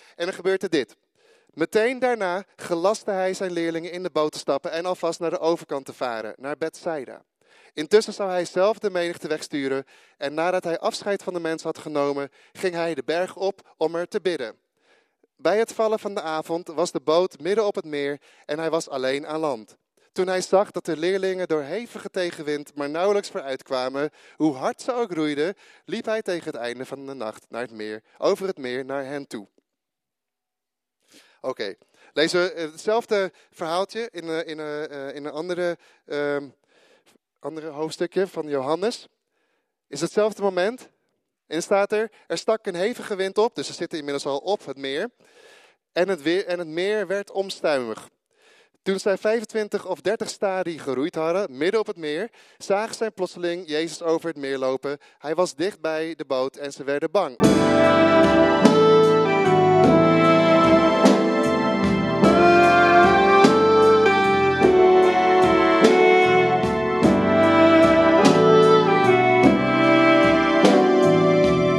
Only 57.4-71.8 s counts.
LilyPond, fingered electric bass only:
\new Staff \with { instrumentName = "Fingered electric bass" } { \clef bass \time 6/8 \key g \major \tempo 4. = 50 g,,4. a,,4 aes,,8 | a,,4 r4 fis,,8 e,,8 | f,,4. g,,4 f,,8 | fis,,4 r4 e,,8 fis,,8 |
g,,4. a,,4 b,,8 | c,4 r4 a,,8 e,,8 | }